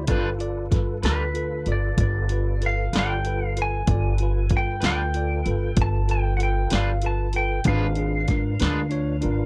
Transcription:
0.07 G1 G3 D4 F4 A4 B4, kick, closed hi-hat
0.11 B4
0.39 F4 A4 D5, closed hi-hat
0.71 G2 F4 A4 B4, kick, snare, closed hi-hat
1.03 D2 G3 D4 F4 A4 B4, snare, closed hi-hat
1.34 F4 A4 B4, closed hi-hat
1.66 G1 F4 A4 D5, closed hi-hat
1.72 D5
1.97 G1 F4 A4 B4 D5, kick, closed hi-hat
2.29 F4 A4 B4, closed hi-hat
2.61 F4 A4 B4, closed hi-hat
2.66 F5
2.93 G1 G3 D4 F4 A4 B4 D5, snare, closed hi-hat
2.99 G5
3.25 F4 A4 B4, closed hi-hat
3.46 F5
3.57 F4 A4 B4, closed hi-hat
3.62 G#5
3.86 G1 F4 A4 B4, kick, closed hi-hat
3.91 D5
4.18 F4 A4, closed hi-hat
4.23 B4
4.50 G2 F4 A4 B4, kick, closed hi-hat
4.57 G5
4.80 D2 G3 D4 F4 A4 B4, snare, closed hi-hat
4.85 B4 G5
5.14 F4 A4 D5, closed hi-hat
5.45 G1 F4 A4 B4, closed hi-hat
5.76 G1 F4 A4 B4, kick, closed hi-hat
5.82 A5
6.08 F4 A4 B4 G5, closed hi-hat
6.37 F4 A4 F#5, closed hi-hat
6.41 B4 G5
6.70 G1 G3 D4 F4 A4 B4 D5, snare, closed hi-hat
6.75 F5
7.02 F4 A4 B4, closed hi-hat
7.06 A5
7.33 F4 A4 B4 G5, closed hi-hat
7.64 G#1 G#3 D4 F4 F5, kick, closed hi-hat
7.68 B4
7.95 D4 F4 G#4, closed hi-hat
8.28 G#2 D4 F4 A#4, kick, snare, closed hi-hat
8.60 D2 G#3 D4 F4 A#4 B4, snare, closed hi-hat
8.89 D4 F4 C#5, closed hi-hat
9.21 G#1 D4 F4 A#4, closed hi-hat

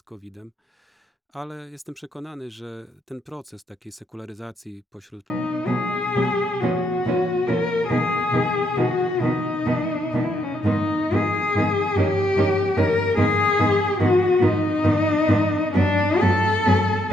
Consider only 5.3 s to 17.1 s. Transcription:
Already playing: D#4
5.67 B2 F#3 B3 G#4
6.16 B2 F#3 B3
6.60 A#2 E3 C#4 F#4
7.06 A#2 E3 C#4
7.47 A#2 E3 C#4 A#4
7.90 B2 D#3 B3 G#4
8.32 B2 D#3 B3
8.76 B2 D#3 B3 F#4
9.21 B2 D#3 B3 D#4
9.66 B2 D#3 B3
10.13 B2 D#3 B3
10.23 E4
10.34 D#4
10.43 C#4
10.54 D#4
10.63 G#2 D#3 B3 D#4
11.11 G#2 D#3 B3 G#4
11.55 G#2 D#3 B3
11.96 G2 D#3 C#4 G4
12.36 G2 D#3 C#4
12.77 G2 D#3 C#4 A#4
13.17 G#2 D#3 B3 G#4
13.59 G#2 D#3 B3
14.00 G#2 D#3 B3 F#4
14.39 G#2 D#3 B3 D#4
14.84 G#2 D#3 B3
15.27 G#2 D#3 B3
15.74 G2 F#3 B3 D4
16.21 G2 F#3 B3 A4
16.65 G2 F#3 B3

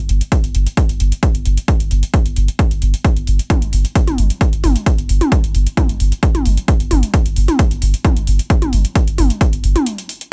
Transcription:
0.09 G1, closed hi-hat
0.21 closed hi-hat
0.32 kick, closed hi-hat
0.44 G1, closed hi-hat
0.55 G1, closed hi-hat
0.67 closed hi-hat
0.77 kick, closed hi-hat
0.89 G1, closed hi-hat
1.00 G1, closed hi-hat
1.12 closed hi-hat
1.23 kick, closed hi-hat
1.35 G1, closed hi-hat
1.45 G1, closed hi-hat
1.57 closed hi-hat
1.68 kick, closed hi-hat
1.80 G1, closed hi-hat
1.91 G1, closed hi-hat
2.03 closed hi-hat
2.14 kick, closed hi-hat
2.26 G1, closed hi-hat
2.36 G1, closed hi-hat
2.48 closed hi-hat
2.59 kick, closed hi-hat
2.71 G1, closed hi-hat
2.82 G1, closed hi-hat
2.94 closed hi-hat
3.05 kick, closed hi-hat
3.16 G1, closed hi-hat
3.27 G1, open hi-hat
3.39 closed hi-hat
3.50 kick, closed hi-hat, mid tom
3.62 G1, closed hi-hat
3.73 G1, open hi-hat
3.85 closed hi-hat
3.95 kick, closed hi-hat
4.07 G1, closed hi-hat, mid tom
4.18 G1, open hi-hat
4.30 closed hi-hat
4.41 kick, closed hi-hat
4.53 G1, closed hi-hat
4.64 G1, open hi-hat, mid tom
4.76 closed hi-hat
4.86 kick, closed hi-hat
4.98 G1, closed hi-hat
5.09 G1, open hi-hat
5.21 closed hi-hat, mid tom
5.32 kick, closed hi-hat
5.44 G1, closed hi-hat
5.55 G1, open hi-hat
5.67 closed hi-hat
5.77 kick, closed hi-hat, mid tom
5.89 G1, closed hi-hat
6.00 G1, open hi-hat
6.12 closed hi-hat
6.23 kick, closed hi-hat
6.35 G1, closed hi-hat, mid tom
6.45 G1, open hi-hat
6.57 closed hi-hat
6.68 kick, closed hi-hat
6.80 G1, closed hi-hat
6.91 G1, open hi-hat, mid tom
7.03 closed hi-hat
7.14 kick, closed hi-hat
7.26 G1, closed hi-hat
7.36 G1, open hi-hat
7.48 closed hi-hat, mid tom
7.59 kick, closed hi-hat
7.71 G1, closed hi-hat
7.82 G1, open hi-hat
7.94 closed hi-hat
8.05 kick, closed hi-hat, mid tom
8.16 G1, closed hi-hat
8.27 G1, open hi-hat
8.39 closed hi-hat
8.50 kick, closed hi-hat
8.62 G1, closed hi-hat, mid tom
8.73 G1, open hi-hat
8.85 closed hi-hat
8.95 kick, closed hi-hat
9.07 G1, closed hi-hat
9.18 G1, open hi-hat, mid tom
9.30 closed hi-hat
9.41 kick, closed hi-hat
9.53 G1, closed hi-hat
9.64 G1, open hi-hat
9.76 closed hi-hat, mid tom
9.86 closed hi-hat
9.98 closed hi-hat
10.09 open hi-hat
10.21 closed hi-hat

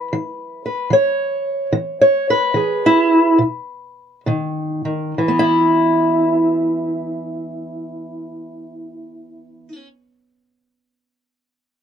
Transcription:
Already playing: E4 B4
0.13 E3
0.66 B4
0.90 E3 C#5
1.72 E3
2.01 C#5
2.30 B4
2.54 E3 G#4
2.86 E4
3.38 B2
4.26 B2 D#3
4.85 D#3
5.18 E3
5.28 B3
5.39 E4

